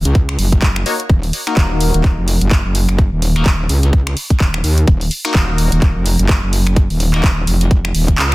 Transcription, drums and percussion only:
0.05 closed hi-hat medium
0.15 kick loud
0.15 closed hi-hat soft
0.29 finger snap medium
0.39 open hi-hat loud
0.52 kick medium
0.52 closed hi-hat medium
0.62 kick loud
0.62 clap loud
0.62 closed hi-hat medium
0.76 finger snap medium
0.86 open hi-hat loud
1.00 closed hi-hat medium
1.10 kick loud
1.10 closed hi-hat medium
1.23 open hi-hat medium
1.33 open hi-hat loud
1.47 finger snap medium
1.47 closed hi-hat medium
1.57 kick loud
1.57 clap loud
1.57 closed hi-hat medium
1.81 open hi-hat loud
1.94 closed hi-hat medium
2.04 kick loud
2.04 clap soft
2.04 closed hi-hat medium
2.28 open hi-hat loud
2.41 closed hi-hat medium
2.51 kick loud
2.51 clap loud
2.51 closed hi-hat soft
2.75 open hi-hat loud
2.89 finger snap medium
2.89 closed hi-hat medium
2.98 kick loud
2.98 closed hi-hat medium
3.22 open hi-hat loud
3.36 finger snap medium
3.36 closed hi-hat medium
3.46 kick loud
3.46 clap loud
3.46 closed hi-hat medium
3.69 open hi-hat loud
3.83 closed hi-hat medium
3.93 kick loud
3.93 closed hi-hat medium
4.07 finger snap medium
4.17 open hi-hat loud
4.30 kick medium
4.30 closed hi-hat medium
4.40 kick loud
4.40 clap loud
4.40 closed hi-hat medium
4.54 finger snap medium
4.64 open hi-hat loud
4.78 closed hi-hat medium
4.87 kick loud
4.87 closed hi-hat soft
5.01 open hi-hat medium
5.11 open hi-hat loud
5.25 finger snap medium
5.25 closed hi-hat medium
5.35 kick loud
5.35 clap loud
5.35 closed hi-hat medium
5.58 open hi-hat loud
5.72 closed hi-hat medium
5.82 kick loud
5.82 clap soft
5.82 closed hi-hat medium
6.06 open hi-hat loud
6.19 closed hi-hat medium
6.29 kick loud
6.29 clap loud
6.29 closed hi-hat medium
6.53 open hi-hat loud
6.67 finger snap medium
6.67 closed hi-hat medium
6.76 kick loud
6.76 closed hi-hat medium
6.90 open hi-hat medium
7.00 open hi-hat loud
7.14 finger snap medium
7.14 clap soft
7.14 closed hi-hat medium
7.24 kick loud
7.24 clap loud
7.24 closed hi-hat medium
7.47 open hi-hat loud
7.61 closed hi-hat medium
7.71 kick loud
7.71 closed hi-hat medium
7.85 finger snap medium
7.95 open hi-hat loud
8.08 kick medium
8.08 closed hi-hat medium
8.18 clap loud
8.18 closed hi-hat medium

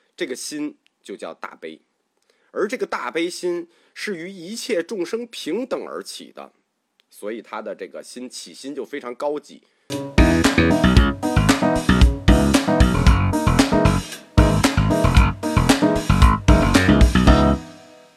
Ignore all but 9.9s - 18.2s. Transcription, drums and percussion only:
9.92 closed hi-hat medium
10.18 kick medium
10.18 open hi-hat medium
10.44 snare loud
10.44 clap medium
10.44 closed hi-hat medium
10.71 open hi-hat medium
10.97 kick loud
10.97 closed hi-hat medium
11.23 open hi-hat medium
11.49 snare loud
11.49 clap medium
11.49 closed hi-hat medium
11.75 open hi-hat medium
12.01 kick loud
12.01 closed hi-hat medium
12.28 kick medium
12.28 open hi-hat medium
12.54 snare loud
12.54 clap medium
12.54 closed hi-hat loud
12.80 kick loud
12.80 open hi-hat medium
13.07 kick loud
13.07 closed hi-hat medium
13.33 open hi-hat medium
13.59 snare loud
13.59 clap medium
13.59 closed hi-hat loud
13.85 open hi-hat medium
14.12 closed hi-hat medium
14.38 kick medium
14.38 open hi-hat medium
14.63 snare loud
14.63 clap loud
14.63 closed hi-hat medium
14.90 open hi-hat medium
15.17 kick loud
15.17 closed hi-hat medium
15.43 open hi-hat medium
15.69 snare loud
15.69 clap medium
15.69 closed hi-hat medium
15.96 open hi-hat medium
16.22 kick loud
16.22 closed hi-hat medium
16.48 kick medium
16.48 open hi-hat medium
16.74 snare loud
16.74 clap medium
16.74 closed hi-hat loud
17.01 kick medium
17.01 open hi-hat medium
17.27 kick medium
17.27 crash medium

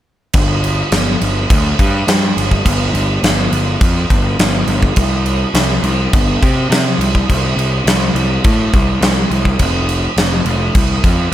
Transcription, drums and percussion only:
0.33 kick loud
0.33 crash medium
0.64 crash medium
0.92 snare loud
0.92 crash medium
1.21 crash medium
1.50 kick loud
1.50 crash medium
1.79 kick medium
1.79 crash medium
2.08 snare loud
2.08 crash medium
2.38 crash medium
2.51 kick medium
2.66 kick loud
2.66 crash medium
2.95 crash medium
3.24 snare loud
3.24 crash medium
3.53 crash medium
3.81 kick loud
3.81 crash medium
4.10 kick medium
4.10 crash medium
4.39 snare loud
4.39 crash medium
4.67 crash medium
4.83 kick medium
4.96 kick loud
4.96 crash medium
5.26 crash medium
5.55 snare loud
5.55 crash medium
5.84 crash medium
6.13 kick loud
6.13 crash medium
6.43 kick medium
6.43 crash medium
6.72 snare loud
6.72 crash medium
7.01 crash medium
7.15 kick medium
7.30 kick loud
7.30 crash medium
7.59 crash medium
7.87 snare loud
7.87 crash medium
8.16 crash medium
8.44 kick loud
8.44 crash medium
8.73 kick medium
8.73 crash medium
9.02 snare loud
9.02 crash medium
9.31 crash medium
9.45 kick medium
9.59 kick medium
9.59 crash medium
9.89 crash medium
10.17 snare loud
10.17 crash medium
10.46 crash medium
10.75 kick loud
10.75 crash medium
11.04 kick medium
11.04 crash medium

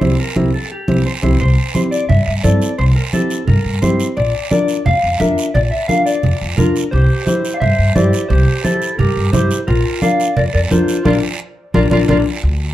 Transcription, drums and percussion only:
0.01 high conga medium
0.01 long guiro medium
0.36 high conga medium
0.36 long guiro medium
0.88 high conga medium
0.88 long guiro medium
1.23 high conga medium
1.23 long guiro loud
1.41 high conga soft
1.41 long guiro medium
1.75 high conga medium
1.75 short guiro medium
1.92 short guiro medium
2.09 high conga soft
2.09 low conga medium
2.09 long guiro medium
2.44 high conga medium
2.44 short guiro medium
2.62 short guiro medium
2.79 high conga soft
2.79 long guiro medium
3.13 high conga medium
3.13 short guiro medium
3.30 short guiro medium
3.48 high conga soft
3.48 low conga medium
3.48 long guiro medium
3.82 high conga medium
3.82 short guiro medium
4.00 short guiro medium
4.17 high conga soft
4.17 long guiro medium
4.51 high conga medium
4.51 short guiro medium
4.68 short guiro medium
4.86 high conga soft
4.86 low conga medium
4.86 long guiro medium
5.20 high conga medium
5.20 short guiro medium
5.38 short guiro medium
5.55 high conga soft
5.55 low conga medium
5.55 long guiro medium
5.89 high conga medium
5.89 short guiro medium
6.07 short guiro medium
6.23 high conga soft
6.23 low conga medium
6.23 long guiro medium
6.58 high conga medium
6.58 low conga medium
6.58 short guiro medium
6.76 short guiro medium
6.92 high conga soft
6.92 long guiro medium
7.27 high conga medium
7.27 short guiro medium
7.45 short guiro medium
7.62 high conga soft
7.62 low conga medium
7.62 long guiro medium
7.96 high conga medium
7.96 short guiro medium
8.13 short guiro medium
8.30 high conga soft
8.30 low conga medium
8.30 long guiro medium
8.65 high conga medium
8.65 short guiro medium
8.82 short guiro medium
8.99 high conga soft
8.99 low conga medium
8.99 long guiro medium
9.33 high conga medium
9.33 low conga medium
9.33 short guiro medium
9.51 short guiro medium
9.68 high conga soft
9.68 long guiro medium
10.02 high conga medium
10.02 short guiro medium
10.20 short guiro medium
10.37 high conga soft
10.37 low conga medium
10.37 long guiro medium
10.71 high conga medium
10.71 short guiro medium
10.88 short guiro medium
11.05 high conga loud
11.05 long guiro medium
11.74 high conga loud
11.74 long guiro medium
11.91 high conga medium
11.91 long guiro loud
12.09 high conga loud
12.09 long guiro medium
12.43 high conga soft

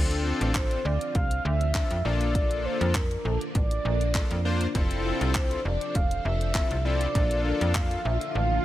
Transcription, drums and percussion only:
0.11 closed hi-hat soft
0.41 closed hi-hat medium
0.55 kick loud
0.55 clap loud
0.55 closed hi-hat medium
0.71 closed hi-hat soft
1.01 closed hi-hat medium
1.15 kick loud
1.15 closed hi-hat medium
1.31 closed hi-hat medium
1.61 closed hi-hat medium
1.75 kick loud
1.75 clap loud
1.75 closed hi-hat medium
1.91 closed hi-hat soft
2.21 closed hi-hat medium
2.35 kick loud
2.35 closed hi-hat medium
2.51 closed hi-hat soft
2.81 closed hi-hat medium
2.95 kick loud
2.95 clap loud
2.95 closed hi-hat medium
3.11 closed hi-hat soft
3.41 closed hi-hat medium
3.55 kick loud
3.55 closed hi-hat medium
3.71 closed hi-hat medium
4.01 closed hi-hat soft
4.15 kick loud
4.15 clap loud
4.15 closed hi-hat medium
4.31 closed hi-hat soft
4.61 closed hi-hat medium
4.75 kick loud
4.75 closed hi-hat medium
4.91 closed hi-hat soft
5.21 closed hi-hat medium
5.35 kick loud
5.35 clap loud
5.35 closed hi-hat medium
5.51 closed hi-hat soft
5.81 closed hi-hat medium
5.95 kick loud
5.95 closed hi-hat medium
6.11 closed hi-hat medium
6.41 closed hi-hat medium
6.55 kick loud
6.55 clap loud
6.55 closed hi-hat medium
6.71 closed hi-hat soft
7.01 closed hi-hat medium
7.15 kick loud
7.15 closed hi-hat medium
7.31 closed hi-hat soft
7.61 closed hi-hat medium
7.75 kick loud
7.75 clap loud
7.75 closed hi-hat medium
7.91 closed hi-hat soft
8.21 closed hi-hat medium

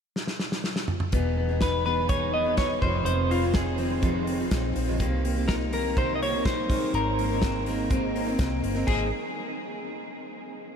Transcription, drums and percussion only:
0.16 snare medium
0.27 snare medium
0.39 snare medium
0.52 snare medium
0.64 snare medium
0.76 snare medium
0.88 mid tom medium
1.00 mid tom medium
1.12 kick medium
1.12 closed hi-hat medium
1.61 kick loud
1.61 snare loud
1.61 closed hi-hat medium
2.09 kick loud
2.09 closed hi-hat medium
2.57 kick loud
2.57 snare loud
2.57 closed hi-hat medium
2.82 kick medium
3.06 closed hi-hat medium
3.31 open hi-hat medium
3.54 kick loud
3.54 snare loud
3.54 closed hi-hat medium
3.78 open hi-hat medium
4.03 kick loud
4.03 closed hi-hat medium
4.27 open hi-hat medium
4.51 kick loud
4.51 snare loud
4.51 closed hi-hat medium
4.76 open hi-hat medium
5.00 kick loud
5.00 closed hi-hat medium
5.25 open hi-hat medium
5.48 kick loud
5.48 snare loud
5.48 closed hi-hat medium
5.73 open hi-hat medium
5.97 kick loud
5.97 closed hi-hat medium
6.22 open hi-hat medium
6.45 kick loud
6.45 snare loud
6.45 closed hi-hat medium
6.70 kick loud
6.70 open hi-hat medium
6.94 closed hi-hat medium
7.19 open hi-hat medium
7.42 kick loud
7.42 snare loud
7.42 closed hi-hat medium
7.66 open hi-hat medium
7.90 kick loud
7.90 closed hi-hat medium
8.16 open hi-hat medium
8.39 kick loud
8.39 snare loud
8.39 closed hi-hat medium
8.64 open hi-hat medium
8.88 kick medium
8.88 crash medium

